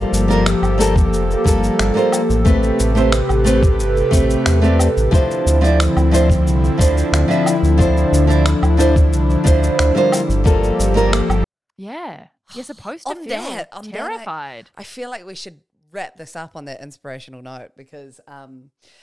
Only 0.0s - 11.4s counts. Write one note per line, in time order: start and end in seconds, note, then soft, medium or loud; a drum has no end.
0.00 2.44 F3 medium
0.00 0.25 G3 medium
0.00 0.25 A#3 medium
0.00 2.44 A#3 medium
0.00 0.26 F4 medium
0.00 2.44 G4 medium
0.00 0.26 A4 medium
0.00 5.09 A4 medium
0.12 0.55 G1 medium
0.12 shaker medium
0.28 0.44 G3 medium
0.28 0.44 A#3 medium
0.28 0.45 F4 medium
0.28 0.45 A#4 medium
0.28 shaker soft
0.46 finger snap loud
0.46 shaker soft
0.62 1.13 G1 medium
0.62 low woodblock medium
0.62 shaker soft
0.78 0.94 G3 medium
0.78 0.95 A#3 medium
0.78 0.95 F4 medium
0.78 0.95 A4 medium
0.78 shaker medium
0.96 kick loud
0.96 shaker soft
1.12 1.36 F1 medium
1.12 shaker soft
1.31 shaker soft
1.44 1.70 G1 medium
1.44 1.91 G3 medium
1.44 1.92 A#3 medium
1.44 1.92 F4 medium
1.44 1.93 A4 medium
1.44 kick medium
1.44 shaker medium
1.64 shaker soft
1.79 1.91 G1 medium
1.79 finger snap loud
1.79 shaker soft
1.94 2.20 G3 medium
1.94 2.20 A#3 medium
1.94 2.21 F4 medium
1.94 2.21 C5 medium
1.94 shaker soft
2.12 low woodblock medium
2.12 shaker medium
2.30 2.72 A1 medium
2.30 shaker soft
2.45 5.10 C3 medium
2.45 2.92 A3 medium
2.45 2.92 C4 medium
2.45 2.92 G4 medium
2.45 5.10 G4 medium
2.45 5.10 B4 medium
2.45 2.93 B4 medium
2.45 kick loud
2.45 shaker soft
2.63 shaker soft
2.79 3.22 A1 medium
2.79 shaker medium
2.95 3.11 A3 medium
2.95 3.11 C4 medium
2.95 3.12 G4 medium
2.95 3.12 C5 medium
2.95 shaker soft
3.12 finger snap loud
3.12 shaker soft
3.29 3.81 A1 medium
3.29 low woodblock medium
3.29 shaker soft
3.44 3.61 A3 medium
3.44 3.61 C4 medium
3.44 3.62 G4 medium
3.44 3.62 B4 medium
3.44 shaker medium
3.63 kick loud
3.63 shaker soft
3.80 4.03 G1 medium
3.80 shaker soft
3.97 shaker soft
4.11 4.36 A1 medium
4.11 4.58 A3 medium
4.11 4.58 C4 medium
4.11 4.59 G4 medium
4.11 4.59 B4 medium
4.11 kick loud
4.11 shaker medium
4.30 shaker soft
4.46 4.89 E2 medium
4.46 finger snap loud
4.46 shaker soft
4.62 4.87 A3 medium
4.62 4.87 C4 medium
4.62 4.88 G4 medium
4.62 4.88 D5 medium
4.62 shaker soft
4.79 low woodblock medium
4.79 shaker medium
4.97 5.08 A1 medium
4.97 shaker soft
5.11 10.08 D3 medium
5.11 5.58 F3 medium
5.11 10.09 F3 medium
5.11 7.77 C4 medium
5.11 5.58 D4 medium
5.11 10.09 E4 medium
5.11 5.59 E4 medium
5.11 5.59 C5 medium
5.11 kick loud
5.11 shaker soft
5.31 shaker soft
5.46 5.88 D2 medium
5.46 shaker medium
5.61 5.77 F3 medium
5.61 5.78 D4 medium
5.61 5.78 E4 medium
5.61 5.79 D5 medium
5.61 shaker soft
5.80 finger snap medium
5.80 shaker soft
5.97 6.48 D2 medium
5.97 low woodblock medium
5.97 shaker soft
6.11 6.28 F3 medium
6.11 6.28 D4 medium
6.11 6.29 E4 medium
6.11 6.29 C5 medium
6.11 shaker medium
6.30 kick loud
6.30 shaker soft
6.47 6.70 C2 medium
6.47 shaker soft
6.64 shaker soft
6.78 7.03 D2 medium
6.78 7.25 F3 medium
6.78 7.25 D4 medium
6.78 7.26 E4 medium
6.78 7.26 C5 medium
6.78 kick loud
6.78 shaker medium
6.97 shaker soft
7.12 7.24 D2 medium
7.12 finger snap medium
7.12 shaker soft
7.28 7.53 F3 medium
7.28 7.54 D4 medium
7.28 7.54 E4 medium
7.28 7.55 E5 medium
7.28 shaker soft
7.46 low woodblock medium
7.46 shaker medium
7.63 8.05 D2 loud
7.63 shaker soft
7.78 8.25 F3 medium
7.78 8.25 D4 medium
7.78 10.11 D4 medium
7.78 8.26 E4 medium
7.78 8.26 C5 medium
7.78 kick loud
7.78 shaker soft
7.97 shaker soft
8.12 8.55 D2 loud
8.12 shaker medium
8.27 8.44 F3 medium
8.27 8.44 D4 medium
8.27 8.45 E4 medium
8.27 8.45 D5 medium
8.27 shaker soft
8.46 finger snap medium
8.46 shaker soft
8.62 9.14 D2 medium
8.62 low woodblock medium
8.62 shaker soft
8.77 8.94 F3 medium
8.77 8.94 D4 medium
8.77 8.95 E4 medium
8.77 8.95 C5 medium
8.77 shaker medium
8.96 kick medium
8.96 shaker soft
9.13 9.37 C2 loud
9.13 shaker soft
9.30 shaker soft
9.44 9.70 D2 medium
9.44 9.91 F3 medium
9.44 9.91 D4 medium
9.44 9.92 E4 medium
9.44 9.92 C5 medium
9.44 kick medium
9.44 shaker medium
9.63 shaker soft
9.79 9.91 D2 medium
9.79 finger snap medium
9.79 shaker soft
9.95 10.20 G3 medium
9.95 10.21 A#3 medium
9.95 10.21 F4 medium
9.95 10.21 C5 medium
9.95 shaker soft
10.12 11.44 F3 medium
10.12 11.44 A#3 medium
10.12 11.44 G4 loud
10.12 11.44 A4 medium
10.12 low woodblock medium
10.12 shaker medium
10.29 10.71 G1 medium
10.29 shaker soft
10.44 10.91 G3 medium
10.44 10.92 A#3 medium
10.44 10.92 F4 medium
10.44 10.92 A4 medium
10.44 kick loud
10.44 shaker soft
10.63 shaker soft
10.79 11.22 G1 medium
10.79 shaker medium
10.94 11.10 G3 medium
10.94 11.11 A#3 medium
10.94 11.12 F4 medium
10.94 11.12 A#4 medium
10.94 shaker soft
11.13 finger snap medium
11.13 shaker soft
11.29 11.44 G1 medium
11.29 low woodblock medium
11.29 shaker soft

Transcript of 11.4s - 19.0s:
Yeah. You're supposed to On feel that- on that, I- terrified. I feel like we should wrap this up on that inspirational note because um,